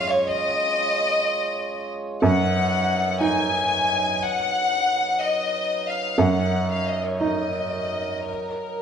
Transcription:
Already playing: F#2 G#3 C#4 F4 C#5
0.10 C#5
0.26 D#5
2.22 F#2 F#3 D#4 B4 F#5
3.21 D#4 G#5
4.20 F#5
5.19 D#5
5.86 F5
6.18 F#2 F#3 D#4 A#4 F#5
6.70 F5
6.86 D#5
7.04 C#5
7.21 D#4 D#5
8.28 A#4

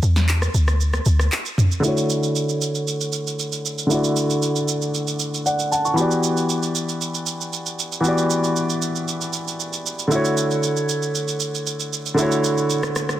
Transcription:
0.03 E2, shaker
0.16 snare, shaker
0.29 clap, shaker
0.42 cross-stick, shaker
0.54 D2, shaker
0.68 cross-stick, shaker
0.81 shaker
0.94 cross-stick, shaker
1.06 D2, shaker
1.19 cross-stick, shaker
1.32 clap, shaker
1.45 shaker
1.58 mid tom, shaker
1.71 shaker
1.80 D3 A3 E4, shaker
1.86 F#4 C#5
1.97 shaker
2.10 shaker
2.23 shaker
2.36 shaker
2.49 shaker
2.62 shaker
2.75 shaker
2.88 shaker
3.01 shaker
3.13 shaker
3.27 shaker
3.39 shaker
3.52 shaker
3.66 shaker
3.78 shaker
3.87 D3 A3 E4, shaker
3.92 F#4 D5
4.04 shaker
4.17 shaker
4.30 shaker
4.42 shaker
4.56 shaker
4.68 shaker
4.82 shaker
4.94 shaker
5.07 shaker
5.19 shaker
5.34 shaker
5.46 D5 F#5, shaker
5.59 shaker
5.72 F#5 A5, shaker
5.85 A5 C#6, shaker
5.94 E3 B3 F#4
5.98 G4 D5, shaker
6.11 shaker
6.24 shaker
6.37 shaker
6.49 shaker
6.63 shaker
6.75 shaker
6.89 shaker
7.01 shaker
7.14 shaker
7.26 shaker
7.41 shaker
7.53 shaker
7.66 shaker
7.79 shaker
7.92 shaker
8.00 E3 B3 F#4, shaker
8.06 G4 D5
8.18 shaker
8.30 shaker
8.44 shaker
8.56 shaker
8.70 shaker
8.82 shaker
8.96 shaker
9.08 shaker
9.21 shaker
9.33 shaker
9.48 shaker
9.60 shaker
9.73 shaker
9.86 shaker
9.99 shaker
10.07 D3 A3 E4, shaker
10.13 F#4 C#5
10.25 shaker
10.37 shaker
10.51 shaker
10.63 shaker
10.77 shaker
10.89 shaker
11.02 shaker
11.15 shaker
11.28 shaker
11.40 shaker
11.55 shaker
11.67 shaker
11.80 shaker
11.93 shaker
12.06 shaker
12.14 D3 A3 E4, shaker
12.20 F#4 C#5
12.32 shaker
12.44 shaker
12.58 shaker
12.70 shaker
12.83 cross-stick, shaker
12.96 cross-stick, shaker
13.09 cross-stick, shaker

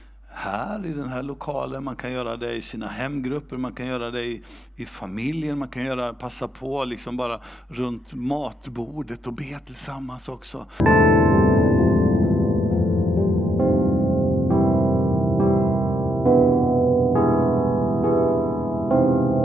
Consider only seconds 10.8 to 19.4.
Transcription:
10.86 A3 C5 A5
11.33 G3
11.78 F3
12.24 E3
12.71 F3
13.17 G3
13.60 C4
14.50 E4 G4
15.40 E4 G4
16.26 B3
17.15 E4 G#4
18.03 E4 G#4
18.91 C4

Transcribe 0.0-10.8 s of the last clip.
här i den här lokalen, man kan göra det i sina hemgrupper, man kan göra det i, i familjen, man kan göra, passa på liksom bara runt matbordet och be tillsammans också.